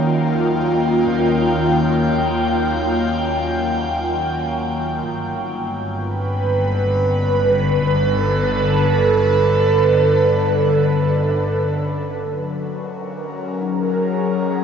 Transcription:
0.00 5.04 D#2 medium
0.00 5.08 D#3 medium
0.00 12.25 F#3 medium
0.00 5.08 A#3 medium
0.00 12.34 C#4 medium
0.00 5.07 F4 medium
0.00 6.60 G5 medium
5.08 12.21 G1 medium
5.92 12.25 B4 medium
6.28 12.27 D3 medium
7.75 12.27 A4 medium
12.25 14.64 F#3 medium
12.25 14.64 G#3 medium
12.25 14.64 A#3 medium
12.68 14.64 A#4 medium
12.81 14.64 C#4 medium
13.45 14.64 G#4 medium
13.60 14.64 D#4 medium

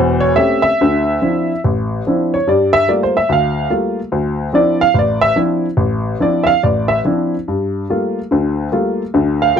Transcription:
0.00 0.32 E1 medium
0.00 0.32 E2 medium
0.00 0.22 C5 medium
0.20 0.36 C#5 medium
0.36 0.67 A3 medium
0.36 0.67 C4 soft
0.36 0.67 C#4 medium
0.36 0.67 G4 medium
0.36 0.61 E5 medium
0.62 1.58 E5 loud
0.81 1.17 D2 medium
0.81 1.17 D3 medium
1.21 1.51 F3 medium
1.21 1.51 C4 soft
1.21 1.51 D4 soft
1.21 1.51 E4 soft
1.64 2.00 A1 medium
2.07 2.34 F3 soft
2.07 2.35 C4 soft
2.07 2.35 D4 soft
2.07 2.35 E4 medium
2.34 2.47 C#5 medium
2.47 2.83 G2 medium
2.47 2.83 G3 medium
2.47 2.74 D5 medium
2.73 2.87 E5 loud
2.88 3.16 G3 medium
2.88 3.17 A3 soft
2.88 3.17 A#3 soft
2.88 3.17 F4 medium
2.88 3.02 D5 medium
3.03 3.16 C5 medium
3.17 3.30 E5 medium
3.29 3.65 D2 medium
3.29 3.69 F5 medium
3.70 3.98 G3 soft
3.70 3.99 A3 soft
3.70 3.98 A#3 soft
3.70 3.99 F4 medium
4.12 4.48 D2 medium
4.53 4.82 F3 soft
4.53 4.82 C4 soft
4.53 4.82 D4 medium
4.53 4.82 E4 medium
4.53 4.80 D5 medium
4.81 4.95 F5 loud
4.94 5.31 A1 medium
4.99 5.23 D5 medium
5.21 5.36 E5 loud
5.36 5.65 F3 medium
5.36 5.65 C4 soft
5.36 5.65 D4 soft
5.36 5.65 E4 medium
5.77 6.14 A1 medium
6.20 6.49 F3 medium
6.20 6.49 C4 soft
6.20 6.49 D4 soft
6.20 6.49 E4 medium
6.20 6.48 D5 medium
6.44 6.46 E5 medium
6.44 6.61 F5 loud
6.63 7.00 A1 medium
6.63 6.89 D5 medium
6.88 6.98 E5 medium
7.05 7.33 F3 soft
7.05 7.34 C4 soft
7.05 7.34 D4 soft
7.05 7.34 E4 medium
7.48 7.84 G2 medium
7.89 8.18 G3 soft
7.89 8.18 A3 soft
7.89 8.18 A#3 soft
7.89 8.18 F4 medium
8.31 8.68 D2 medium
8.31 8.67 D3 medium
8.71 9.01 G3 medium
8.71 9.01 A3 medium
8.71 9.01 A#3 soft
8.71 9.02 F4 medium
9.14 9.50 D2 medium
9.14 9.50 D3 medium
9.42 9.56 F5 medium
9.56 9.60 G3 medium
9.56 9.60 A3 soft
9.56 9.60 A#3 soft
9.56 9.60 F4 medium

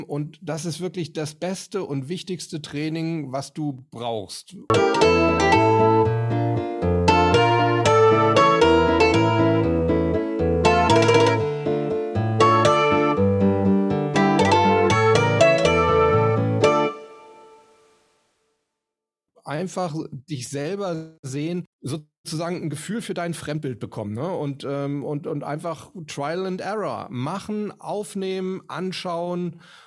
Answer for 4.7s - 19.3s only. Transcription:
4.74 5.17 A3 soft
4.74 5.17 C#4 soft
4.74 5.18 E4 medium
4.74 4.94 G4 medium
4.74 4.93 A#4 medium
4.94 5.01 G4 medium
4.94 5.01 A#4 medium
5.01 5.52 E2 medium
5.01 5.38 E4 medium
5.01 5.38 A4 loud
5.28 5.69 A3 medium
5.28 5.69 C#4 medium
5.28 5.69 E4 medium
5.40 5.53 E4 medium
5.40 5.52 G4 medium
5.52 6.04 A2 medium
5.52 6.02 E4 medium
5.52 6.01 A4 medium
5.79 6.00 A3 medium
5.79 6.00 C#4 medium
5.79 6.00 E4 medium
6.05 6.55 A#2 medium
6.30 6.55 A#3 medium
6.30 6.56 D4 soft
6.30 6.55 F4 medium
6.56 6.97 A#3 soft
6.56 6.98 D4 soft
6.56 6.98 F4 medium
6.82 7.32 F2 medium
7.08 7.49 A#3 medium
7.08 7.49 D4 medium
7.08 7.32 F4 medium
7.08 7.49 F4 medium
7.08 7.32 A4 medium
7.32 7.82 A#2 medium
7.32 7.81 F4 medium
7.32 7.85 A#4 medium
7.59 7.79 A#3 medium
7.59 7.79 D4 soft
7.59 7.80 F4 medium
7.85 8.34 A2 medium
7.85 8.32 A4 loud
7.85 8.36 D5 loud
8.11 8.52 C#3 soft
8.11 8.51 A3 medium
8.11 8.35 E4 medium
8.35 8.77 E3 soft
8.35 8.77 C#4 soft
8.35 8.77 E4 medium
8.35 8.59 A4 medium
8.35 8.60 C#5 loud
8.61 9.11 E2 medium
8.61 8.97 E4 medium
8.61 9.00 A#4 medium
8.87 9.27 E3 medium
8.87 9.28 C#4 soft
8.87 9.28 E4 medium
8.98 9.11 F4 medium
8.98 9.12 A4 medium
9.12 9.62 A2 medium
9.12 9.59 E4 medium
9.12 9.60 A#4 medium
9.38 9.79 E3 medium
9.38 9.79 C#4 soft
9.38 9.79 E4 medium
9.63 10.12 E2 medium
9.88 10.13 A3 medium
9.88 10.13 C#4 soft
9.88 10.13 E4 medium
10.14 10.54 A3 soft
10.14 10.54 C#4 soft
10.14 10.54 E4 medium
10.39 10.88 E2 medium
10.64 11.04 A3 medium
10.64 11.05 C#4 medium
10.64 10.87 F4 medium
10.64 10.89 A4 medium
10.64 11.05 E5 medium
10.89 11.38 A2 medium
10.89 11.36 E4 medium
10.89 10.94 A#4 loud
10.96 11.01 A#4 medium
11.02 11.07 A#4 medium
11.08 11.13 A#4 medium
11.14 11.35 A3 medium
11.14 11.35 C#4 soft
11.14 11.35 E4 medium
11.14 11.19 A#4 medium
11.20 11.25 A#4 medium
11.27 11.33 A#4 medium
11.40 11.89 D3 medium
11.66 11.89 A3 medium
11.66 11.89 D4 medium
11.66 11.89 F4 medium
11.90 12.30 A3 soft
11.90 12.31 D4 soft
11.90 12.31 F4 medium
12.15 12.64 A2 medium
12.40 12.80 A3 medium
12.40 12.80 D4 soft
12.40 12.80 F4 medium
12.40 12.63 A4 medium
12.40 12.65 C#5 medium
12.65 13.14 D3 medium
12.65 13.12 A4 medium
12.65 13.12 D5 loud
12.91 13.11 A3 medium
12.91 13.11 D4 soft
12.91 13.11 F4 medium
13.17 13.65 G2 medium
13.40 13.64 G3 medium
13.40 13.64 A#3 medium
13.40 13.64 D4 medium
13.65 14.05 G3 soft
13.65 14.05 A#3 soft
13.65 14.05 D4 medium
13.90 14.39 D3 medium
14.14 14.54 G3 medium
14.14 14.54 A#3 medium
14.14 14.55 D4 medium
14.14 14.38 E4 medium
14.14 14.39 G4 medium
14.39 14.88 G2 medium
14.39 14.45 D4 medium
14.39 14.44 A4 medium
14.45 14.51 E4 medium
14.45 14.51 G4 medium
14.52 14.87 F4 medium
14.52 14.87 A4 medium
14.64 14.84 G3 medium
14.64 14.84 A#3 soft
14.64 14.85 D4 medium
14.89 15.38 A2 medium
14.89 15.13 A4 medium
14.89 15.13 C#5 medium
15.14 15.54 C#3 medium
15.14 15.37 E3 medium
15.14 15.38 A#4 medium
15.14 15.38 D5 loud
15.38 15.78 E3 soft
15.38 15.78 A3 soft
15.38 15.79 E4 medium
15.38 15.57 C#5 medium
15.38 15.57 E5 loud
15.58 15.64 C#5 medium
15.58 15.64 E5 medium
15.63 16.12 E2 medium
15.63 16.35 A4 medium
15.63 16.35 D5 medium
15.88 16.28 C#3 medium
15.88 16.28 E3 medium
15.88 16.28 A3 soft
16.13 16.61 A2 medium
16.36 16.57 E3 soft
16.36 16.57 A3 soft
16.36 16.57 C#4 medium
16.61 16.85 D3 medium
16.61 16.85 A3 soft
16.61 16.85 D4 medium
16.61 16.85 F4 medium
16.61 16.86 A4 medium
16.61 16.86 D5 medium

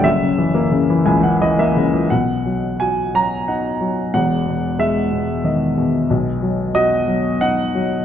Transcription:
0.04 2.07 F#1 medium
0.04 2.07 F#2 medium
0.04 1.58 E5 loud
0.22 0.70 C#3 medium
0.38 0.88 E3 medium
0.54 1.57 A#3 medium
0.72 1.04 C#3 medium
0.90 1.40 E3 medium
1.06 2.06 C#2 medium
1.06 1.22 C#3 medium
1.06 1.22 G#5 medium
1.23 1.75 C#3 medium
1.23 1.40 F#5 medium
1.42 1.92 E3 medium
1.42 1.58 D#5 medium
1.59 2.09 A#3 medium
1.59 2.07 E5 medium
1.77 2.10 C#3 medium
1.94 2.10 E3 medium
2.10 4.09 B1 medium
2.10 4.09 B2 medium
2.10 2.81 F#5 medium
2.46 3.13 F#3 soft
2.80 4.10 F#4 medium
2.80 3.14 G#5 medium
3.14 3.79 F#3 soft
3.14 3.48 A#5 loud
3.48 4.12 D#4 medium
3.48 4.12 F#5 medium
3.81 4.12 F#3 medium
4.14 6.07 E1 medium
4.14 6.07 E2 medium
4.14 4.81 F#5 medium
4.47 5.10 B2 soft
4.79 6.07 G#3 medium
4.79 5.47 E5 medium
5.12 5.76 B2 medium
5.44 6.08 D#3 medium
5.44 5.91 D#5 medium
5.77 6.08 B2 medium
6.10 8.05 B1 medium
6.10 8.05 B2 medium
6.42 7.06 F#3 medium
6.75 8.05 F#4 medium
6.75 7.44 D#5 loud
7.07 7.73 F#3 medium
7.41 8.05 D#4 medium
7.41 8.05 F#5 medium
7.75 8.05 F#3 medium

